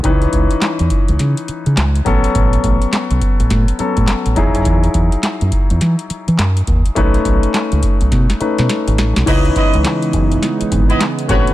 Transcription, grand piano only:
X:1
M:4/4
L:1/8
Q:"Swing 16ths" 1/4=104
K:C#m
V:1 name="Grand piano"
[D,E,CDB]6- [D,E,CDB] [F,B,CA]- | [F,B,CA]4- [F,B,CA] [F,B,CA]2 [F,DEG]- | [F,DEG]6- [F,DEG] z | [A,CDB]4- [A,CDB] [A,CDB]3 |
[E,CDB]6- [E,CDB] [A,^B,CF=B] |]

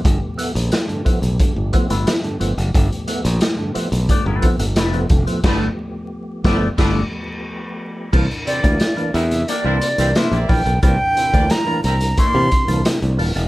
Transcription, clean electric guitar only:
X:1
M:4/4
L:1/16
Q:1/4=89
K:C
V:1 name="Clean electric guitar"
z8 z3 [A,DFB] z4 | z8 [A,DFd] [A,DFB] z2 [A,DFB] z3 | [A,DFB]2 z4 [A,DFd]2 [A,DFd]2 z6 | z8 [_B,DEd] [B,DEc] z2 [B,DEc] z3 |
z8 [_B,DEd] z6 z |]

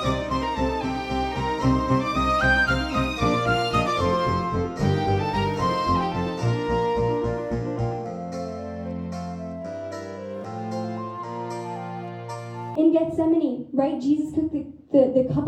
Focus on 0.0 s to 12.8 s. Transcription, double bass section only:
X:1
M:6/8
L:1/8
Q:3/8=75
K:Bb
V:1 name="Double bass section" clef=bass
C,, C,, C,, C,, C,, C,, | C,, C,, C,, C,, C,, C,, | B,,, B,,, B,,, F,,, F,,, F,,, | G,,, G,,, G,,, F,,, F,,, F,,, |
B,,, B,,, B,,, B,,, B,,, B,,, | [K:F] z6 | z6 | z6 |]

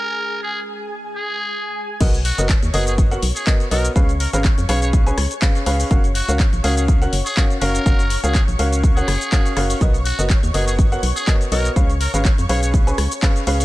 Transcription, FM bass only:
X:1
M:4/4
L:1/16
Q:"Swing 16ths" 1/4=123
K:F#
V:1 name="FM bass" clef=bass
z16 | B,,,3 F,,, z D,, F,,,4 B,,, z3 B,,, z | C,,3 G,,, z E,, B,,,4 C,, z3 C,, z | F,,,3 C,, z A,,, C,,4 F,,, z3 F,,, z |
F,,,3 C,, z A,,, C,,4 F,,, z3 F,,, z | B,,,3 F,,, z D,, F,,,4 B,,, z3 B,,, z | C,,3 G,,, z E,, B,,,4 C,, z3 C,, z |]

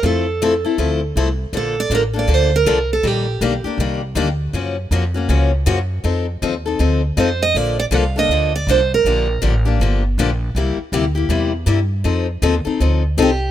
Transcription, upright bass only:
X:1
M:4/4
L:1/8
Q:"Swing" 1/4=160
K:F
V:1 name="Upright bass" clef=bass
F,,4 D,,2 C,,2 | [K:Bb] B,,,2 A,,,2 D,,2 C,,2 | B,,,2 _C,, z =C,,2 D,,2 | _G,,2 F,,2 _D,,2 G,,2 |
F,,2 E,,2 D,,2 F,,2 | B,,,2 C,,2 D,,2 C,,2 | B,,,2 A,,,2 G,,,2 B,,,2 | C,, z D,,2 =E,,2 G,,2 |
F,,2 E,, z D,,2 C,,2 |]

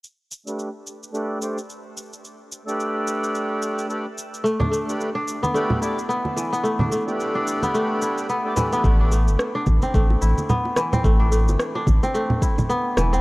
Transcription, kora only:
X:1
M:4/4
L:1/16
Q:"Swing 16ths" 1/4=109
K:Am
V:1 name="Kora"
z16 | z16 | A, D A, z2 D z B, A, z E2 B, z E, B, | A, D A, z2 D z B, A, z E2 B, z E, B, |
A, D A, z2 D z C A, z E2 B, z E, C | A, D A, z2 D z C A, z E2 B, z E, C |]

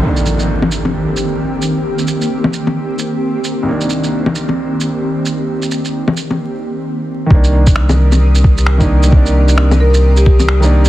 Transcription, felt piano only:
X:1
M:4/4
L:1/16
Q:"Swing 16ths" 1/4=132
K:Cm
V:1 name="Felt piano"
[C,,E,B,D]16- | [C,,E,B,D]16 | [C,,E,B,D]16- | [C,,E,B,D]16 |
[E,B,D]8- [E,B,D]2 z3 [E,B,D]2 z | [E,B,D]8- [E,B,D]2 z3 [E,B,D]2 z |]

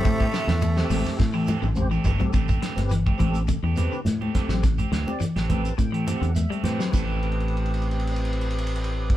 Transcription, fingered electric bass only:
X:1
M:4/4
L:1/16
Q:1/4=105
K:Am
V:1 name="Fingered electric bass" clef=bass
A,,2 z E,,3 A,,, z A,,3 A,,,3 G,,, z | A,,,2 z G,,,3 A,,,3 E,,2 z A,,2 z A,,,- | A,,,2 D,, z2 A,,,3 A,,3 E,,2 z A,, z | A,,,16 |]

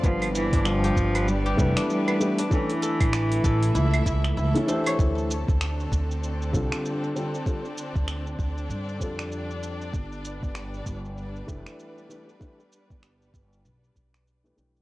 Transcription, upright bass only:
X:1
M:4/4
L:1/16
Q:"Swing 16ths" 1/4=97
K:Ddor
V:1 name="Upright bass" clef=bass
G,,,3 G,,,3 G,,,4 F,,, z4 z | z3 A,,,3 A,,,2 ^C,,2 C,,2 C,, z3 | D,,3 D,,3 D,,4 C,, z4 z | z3 D,,3 D,,2 G,,2 z6 |
G,,,3 G,,,3 G,,,4 F,,, z4 z | z3 G,,,3 G,,,2 B,,,2 B,,,4 B,,,2 |]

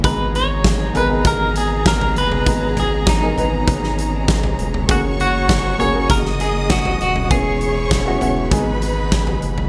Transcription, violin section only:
X:1
M:4/4
L:1/8
Q:1/4=99
K:G#m
V:1 name="Violin section"
[Ga]8- | [Ga]8 | [cc']4 [dd']4 | [cc']4 [Bb]4 |]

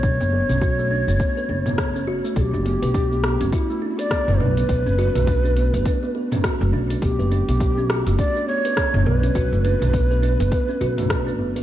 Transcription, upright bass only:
X:1
M:4/4
L:1/16
Q:"Swing 16ths" 1/4=103
K:Glyd
V:1 name="Upright bass" clef=bass
B,,, F,,,2 B,,,4 F,,, z2 F,,,4- F,,, z | B,,, F,,,2 B,,,4 F,,, z4 z F,,, B,,,2 | B,,, F,,,2 B,,,4 F,,, z4 z F,,, B,,,2 | B,,, F,,,2 B,,,4 F,,, z4 z F,,, B,,,2 |
B,,, F,,,2 B,,,4 F,,, z2 B,,,4 F,,, A,,, |]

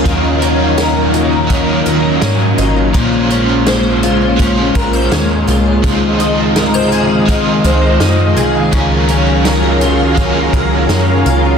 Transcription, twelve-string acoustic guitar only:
X:1
M:4/4
L:1/16
Q:1/4=83
K:Db
V:1 name="Twelve-string acoustic guitar"
E,2 D2 B2 E2 D2 B2 D2 E2 | B,,2 D2 c2 F2 D2 B c D2 F2 | z2 E2 B c A2 E2 c2 E2 A2 | D,2 D2 B2 F2 D2 B2 D2 F2 |]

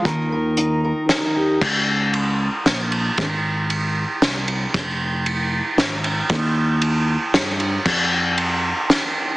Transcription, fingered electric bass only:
X:1
M:3/4
L:1/8
Q:1/4=115
K:Ebmix
V:1 name="Fingered electric bass" clef=bass
E,,4 z2 | D,,4 B,,,2 | A,,,4 C,,2 | F,,,4 A,,,2 |
E,,4 G,,2 | F,,4 z2 |]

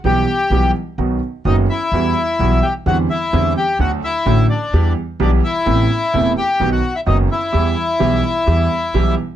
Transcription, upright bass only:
X:1
M:4/4
L:1/8
Q:1/4=128
K:Em
V:1 name="Upright bass" clef=bass
B,,, z B,,, z B,,, z F,,, z | E,, z B,,, z E,, z E,, z | D,, z A,,, z E,, z B,,, z | A,,, z E,,, z B,,, z F,,, z |
E,, z B,,, z E,, z B,,, z |]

